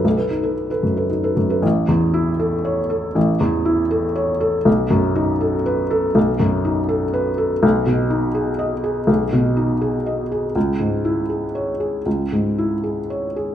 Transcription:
\new Staff \with { instrumentName = "Felt piano" } { \time 3/4 \key a \lydian \tempo 4 = 120 b,,16 <a' b'>16 dis'16 <a' b'>8 <a' b'>16 fis,16 <a' b'>16 dis'16 <a' b'>16 fis,16 <a' b'>16 | a,,8 e,8 e'8 a'8 cis''8 a'8 | a,,8 e,8 e'8 a'8 cis''8 a'8 | b,,8 fis,8 dis'8 a'8 b'8 a'8 |
b,,8 fis,8 dis'8 a'8 b'8 a'8 | b,,8 b,8 dis'8 gis'8 dis''8 gis'8 | b,,8 b,8 dis'8 gis'8 dis''8 gis'8 | cis,8 gis,8 e'8 gis'8 cis''8 gis'8 |
cis,8 gis,8 e'8 gis'8 cis''8 gis'8 | }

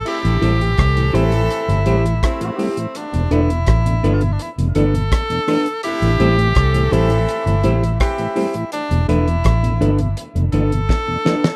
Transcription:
<<
  \new Staff \with { instrumentName = "Clean electric guitar" } { \time 4/4 \key a \minor \tempo 4 = 83 r8 <e' g' c''>16 r8. <e' g' c''>16 r8. <e' g' c''>16 r8. <e' g' c''>16 r16 | r8 <d' a' b'>16 r8. <d' a' b'>16 r8. <d' a' b'>16 r8. <d' a' b'>16 r16 | r8 <e' g' c''>16 r8. <e' g' c''>16 r8. <e' g' c''>16 r8. <e' g' c''>16 r16 | r8 <d' a' b'>16 r8. <d' a' b'>16 r8. <d' a' b'>16 r8. <d' a' b'>16 r16 | }
  \new Staff \with { instrumentName = "Tenor saxophone" } { \time 4/4 \key a \minor g'4. e'4. c'4 | d'8 e'4~ e'32 f'32 e'32 d'32 e'32 r16. a'4. | g'4. e'4. e'4 | d'8 e'4.~ e'32 r16. a'4. | }
  \new Staff \with { instrumentName = "Horn section" } { \time 4/4 \key a \minor <c a e'>8. <e c' g'>16 <e c' a'>4. <e c' g'>16 r16 <c a e'>8. r16 | r1 | <c a e'>8. <e c' g'>16 <e c' a'>4. <c a e'>16 r16 <e c' g'>8. r16 | r1 | }
  \new Staff \with { instrumentName = "Tonewheel organ" } { \clef bass \time 4/4 \key a \minor << { r8 <g a c'>8 r8 <g a c'>8 r8 <g a c'>8 r8 <g a c'>8 | r8 <e a d'>8 r8 <e a d'>8 r8 <e a d'>8 r8 <e a d'>8 | r8 <g a c'>8 r8 <g a c'>8 r8 <g a c'>8 r8 <g a c'>8 | r8 <e a d'>8 r8 <e a d'>8 r8 <e a d'>8 r8 <e a d'>8 | } \\ { r16 <a, e>16 r16 <a, e>16 r16 <a, e>16 r16 <a, e>16 r16 <a, e>16 r16 <a, e>16 r16 <a, e>16 r16 <a, e>16 | r16 <e, b,>16 r16 <e, b,>16 r16 <e, b,>16 r16 <e, b,>16 r16 <e, b,>16 r16 <e, b,>16 r16 <e, b,>16 r8 | r16 <a, e>16 r16 <a, e>16 r16 <a, e>16 r16 <a, e>16 r16 <a, e>16 r16 <a, e>16 r16 <a, e>16 r16 <a, e>16 | r16 <e, b,>16 r16 <e, b,>16 r16 <e, b,>16 r16 <e, b,>16 r16 <e, b,>16 r16 <e, b,>16 r16 <e, b,>16 r8 | } >> }
  \new Staff \with { instrumentName = "Fingered electric bass" } { \clef bass \time 4/4 \key a \minor r16 a,,16 a,,8 c,8 a,,8 r16 g,,16 a,,8 r4 | r16 e,,16 e,,8 a,,8 g,,8 r16 f,,16 g,,8 r4 | r16 a,,16 a,,8 c,8 a,,8 r16 g,,16 a,,8 r4 | r16 e,,16 e,,8 a,,8 g,,8 r16 f,,16 g,,8 r4 | }
  \new DrumStaff \with { instrumentName = "Drums" } \drummode { \time 4/4 cymc16 hh16 hh16 hh16 <hh bd ss>16 hh16 hh16 hh16 hh16 hh16 hh16 hh16 <hh bd ss>16 hh16 hho16 hh16 | hh16 hh16 hh16 hh16 <hh bd ss>16 hh16 hh16 hh16 hh16 hh16 hh16 hh16 <hh bd ss>16 hh16 <hho ss>16 hh16 | hh16 hh16 hh16 hh16 <hh bd ss>16 hh16 hh16 hh16 hh16 hh16 hh16 hh16 <hh bd ss>16 hh16 hho16 hh16 | hh16 hh16 hh16 hh16 <hh bd ss>16 hh16 hh16 hh16 hh16 hh16 hh16 hh16 <bd sn>8 sn16 sn16 | }
>>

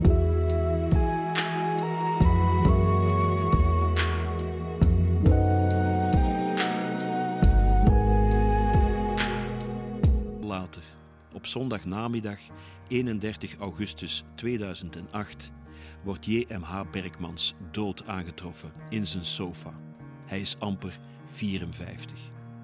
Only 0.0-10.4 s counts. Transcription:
<<
  \new Staff \with { instrumentName = "Soft synth lead" } { \time 6/8 \key gis \minor \tempo 4. = 46 e''4 gis''8 gis''8 ais''8 b''8 | cis'''2~ cis'''8 r8 | fis''4 g''8 fis''4. | gis''2~ gis''8 r8 | }
  \new Staff \with { instrumentName = "Tine electric piano" } { \time 6/8 \key gis \minor <e e' fis' gis' e''>2. | <e fis' gis' ais' e''>2. | <fis dis' a' b' c'' dis''>2. | <gis gis' ais' b' fis''>2. | }
  \new Staff \with { instrumentName = "String section" } { \time 6/8 \key gis \minor << { <e gis fis'>2.~ | <e gis fis'>2. | <c a dis'>2. | <b, gis fis'>2. | } \\ { e'2. | ais2. | b2. | b2. | } >> }
  \new Staff \with { instrumentName = "Fingered electric bass" } { \clef bass \time 6/8 \key gis \minor e,4 r4. eis,8 | fis,4 e,4. eis,8 | fis,4 r4. g,,8 | gis,,4 fis,,4. dis,,8 | }
  \new DrumStaff \with { instrumentName = "Drums" } \drummode { \time 6/8 <hh bd>8 hh8 <hh bd>8 <hc hh>8 hh8 <hh bd>8 | <hh bd>8 hh8 <hh bd>8 <hc hh>8 hh8 <hh bd>8 | <hh bd>8 hh8 <hh bd>8 <hc hh>8 hh8 <hh bd>8 | <hh bd>8 hh8 <hh bd>8 <hc hh>8 hh8 <hh bd>8 | }
>>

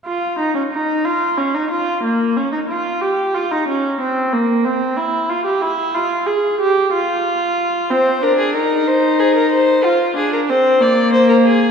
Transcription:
<<
  \new Staff \with { instrumentName = "Violin" } { \time 12/8 \key f \minor \tempo 4. = 61 r1. | r1. | c''8 bes'16 aes'16 bes'8 c''8 aes'16 bes'16 c''8 f'8 aes'16 bes'16 c''8 d''8 c''16 bes'16 aes'8 | }
  \new Staff \with { instrumentName = "Viola" } { \time 12/8 \key f \minor f'8 ees'16 des'16 ees'8 f'8 des'16 ees'16 f'8 bes8 des'16 ees'16 f'8 g'8 f'16 ees'16 des'8 | c'8 bes8 c'8 e'8 f'16 g'16 e'8 f'8 aes'8 g'8 f'4. | c'8 d'8 ees'2 f'8 d'8 c'8 bes4. | }
>>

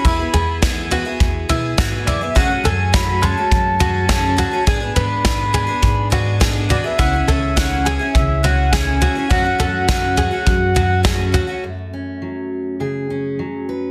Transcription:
<<
  \new Staff \with { instrumentName = "Accordion" } { \time 4/4 \key fis \minor \tempo 4 = 104 b''4 r2 r8 d''16 e''16 | fis''8 gis''8 b''8 a''2~ a''8 | gis''8 b''2 r4 d''16 e''16 | fis''8 e''8 fis''8 gis''8 e''8 fis''8 gis''4 |
fis''2. r4 | r1 | }
  \new Staff \with { instrumentName = "Five-string banjo" } { \time 4/4 \key fis \minor e'8 gis'4 fis'4 e'8 fis'8 e'8 | fis'8 a'4 gis4 fis'8 gis'8 fis'8 | gis'8 b'4 gis'4 fis'8 gis'8 fis'8 | e'8 a'4 gis'4 fis'8 gis'8 fis'8 |
fis'8 a'4 gis'4 fis'8 gis'8 fis'8 | r1 | }
  \new Staff \with { instrumentName = "Twelve-string acoustic guitar" } { \time 4/4 \key fis \minor <e b e' gis'>16 <b e' gis'>16 <e b e' gis'>8 <e b e' gis'>8 <e b e' gis'>16 <b e' gis'>8. <e b e' gis'>8 <e b e' gis'>8 <e b e' gis'>16 <b e' gis'>16 | <fis, cis fis a cis' gis'>16 <fis a cis' gis'>16 <fis a cis' gis'>8 <fis, cis fis a cis' gis'>8 <fis a cis' gis'>16 <fis a cis'>8. <fis a cis' gis'>8 <fis, cis fis a cis' gis'>8 <fis a cis' gis'>16 <fis a cis' gis'>16 | <gis b d' gis'>16 <b d' gis'>16 <gis b d' gis'>8 <gis b d' gis'>8 <gis b d' gis'>16 <b d' gis'>8. <gis b d' gis'>8 <gis b d' gis'>8 <gis b d' gis'>16 <b d' gis'>16 | <cis e cis' e' gis'>16 <cis' e' gis'>16 <e cis' e' gis'>8 <cis e cis' e' gis'>8 <e cis' e' gis'>16 <cis' e' gis'>8. <e cis' e' gis'>8 <cis e cis' e' gis'>8 <e cis' e' gis'>16 <cis' e' gis'>16 |
<fis, cis fis a cis' fis'>16 <fis a cis' fis'>16 <fis a cis' fis'>8 <fis, cis fis a cis' fis'>8 <fis a cis' fis'>16 <fis a cis' fis'>8. <fis a cis' fis'>8 <fis, cis fis a cis' fis'>8 <fis a cis' fis'>16 <fis a cis' fis'>16 | r1 | }
  \new Staff \with { instrumentName = "Steel-string acoustic guitar" } { \time 4/4 \key fis \minor << { r1 | r1 | r1 | r1 |
r1 | a8 cis'4. gis'8 cis'4 b'8 | } \\ { r1 | r1 | r1 | r1 |
r1 | fis,4 fis4 cis4 fis4 | } >> }
  \new Staff \with { instrumentName = "Upright bass" } { \clef bass \time 4/4 \key fis \minor e,8 e,4. e,8 b,8 gis,8 fis,8 | fis,8 fis,4. fis,2 | gis,8 gis,4. gis,2 | cis,8 cis,4. cis,2 |
fis,8 fis,4. fis,2 | r1 | }
  \new DrumStaff \with { instrumentName = "Drums" } \drummode { \time 4/4 <bd tomfh>8 tomfh8 <bd sn tomfh>8 tomfh8 <bd tomfh>8 tomfh8 <bd sn tomfh>8 tomfh8 | <bd tomfh>8 tomfh8 <bd sn tomfh>8 tomfh8 <bd tomfh>8 tomfh8 <bd sn tomfh>8 tomfh8 | <bd tomfh>8 tomfh8 <bd sn tomfh>8 tomfh8 <bd tomfh>8 tomfh8 <bd sn tomfh>8 tomfh8 | <bd tomfh>8 tomfh8 <bd sn tomfh>8 tomfh8 <bd tomfh>8 tomfh8 <bd sn tomfh>8 tomfh8 |
<bd tomfh>8 tomfh8 <bd sn tomfh>8 tomfh8 <bd tomfh>8 tomfh8 <bd sn tomfh>8 tomfh8 | r4 r4 r4 r4 | }
>>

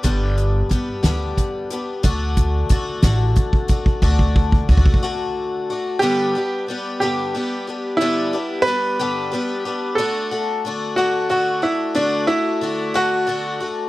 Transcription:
<<
  \new Staff \with { instrumentName = "Upright piano" } { \time 6/8 \key g \major \tempo 4. = 61 r2. | r2. | r2. | g'4 r8 g'4. |
e'4 b'2 | a'4 r8 fis'8 fis'8 e'8 | d'8 e'4 fis'4 r8 | }
  \new Staff \with { instrumentName = "Twelve-string acoustic guitar" } { \time 6/8 \key g \major <g, d g b d' g'>4 <g b d' g'>8 <g, d g b d' g'>4 <g b d' g'>8 | <d a d' fis'>4 <d a d' fis'>8 <d a d' fis'>4 <a d' fis'>8 | <d a d' fis'>4 <d a d' fis'>8 <d a d' fis'>4 <a d' fis'>8 | <g, d g b d' g'>8 <g b d' g'>8 <g b d' g'>8 <g, d g b d' g'>8 <g b d' g'>8 <g b d' g'>8 |
<g, d g b d' g'>8 <g b d' g'>8 <g b d' g'>8 <g, d g b d' g'>8 <g b d' g'>8 <g b d' g'>8 | <d a d' fis'>8 <a d' fis'>8 <d a d' fis'>8 <d a d' fis'>8 <d a d' fis'>8 <a d' fis'>8 | <d a d' fis'>8 <a d' fis'>8 <d a d' fis'>8 <d a d' fis'>8 <d a d' fis'>8 <a d' fis'>8 | }
  \new Staff \with { instrumentName = "Upright bass" } { \clef bass \time 6/8 \key g \major g,,4 g,,16 r16 d,8 r4 | d,4 d,16 r16 a,,8 r4 | d,4 d,16 r4. r16 | r2. |
r2. | r2. | r2. | }
  \new DrumStaff \with { instrumentName = "Drums" } \drummode { \time 6/8 <hh bd>8 hh8 <hh bd>8 <hh sn>8 <hh bd>8 hh8 | <hh bd>8 <hh bd>8 <hh bd>8 <hh bd sn>8 <hh bd>16 bd16 <hh bd>16 bd16 | bd16 bd16 bd16 bd16 bd32 bd32 bd32 bd32 r4. | r4. r4. |
r4. r4. | r4. r4. | r4. r4. | }
>>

